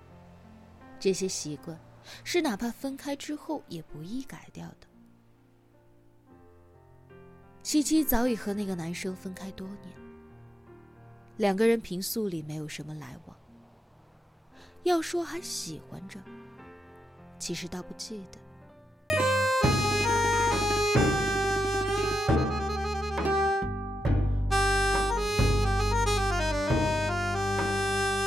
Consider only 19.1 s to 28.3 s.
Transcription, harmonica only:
Already playing: D#5
19.20 C5
19.62 G#4
20.06 A#4
20.52 G#4
20.96 G4
21.85 G#4
22.28 G4
22.36 G#4
22.45 G4
22.50 G#4
22.59 G4
22.69 G#4
22.77 G4
22.85 G#4
22.94 G4
23.02 G#4
23.10 G4
23.19 G#4
23.26 G4
24.52 G4
25.11 A#4
25.19 G#4
25.65 G4
25.81 G#4
25.94 A#4
26.06 G#4
26.19 G4
26.31 F4
26.40 D#4
26.52 D4
26.69 D#4
27.10 F4
27.35 G4

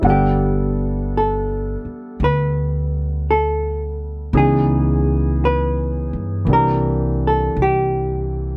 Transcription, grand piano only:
Already playing: E5
0.01 G3 B3 D4 F#5
0.06 A4
4.34 E3 B3 C#4 D#4 G#4
6.45 E3 A#3 C4
6.49 D4 G4

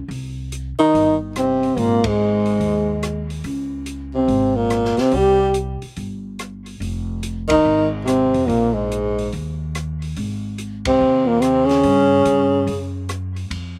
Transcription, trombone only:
0.80 D#4
1.38 C4
1.78 A#3
2.08 G#3
4.16 C4
4.56 A#3
5.01 C4
5.16 G4
7.51 D#4
8.06 C4
8.48 A#3
8.74 G#3
10.88 C4
11.28 A#3
11.41 C4
11.66 C#4

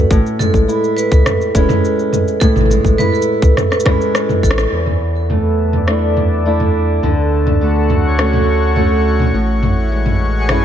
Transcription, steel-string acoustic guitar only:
Already playing: D3 A3 C#4 F#4
0.11 A2
0.39 G#3
0.68 E4
1.55 G#3 C#4 E4
2.41 A2
2.71 G#3
2.99 E4
3.86 G#3 C#4 E4
4.72 E2
5.30 A3
5.88 A3 D4 E4
6.46 A3 D4 E4
7.03 D3
7.61 A3
8.19 A3 C#4 F#4
8.76 A3 C#4 F#4
9.34 A2
9.92 G#3
10.49 G#3 C#4 E4

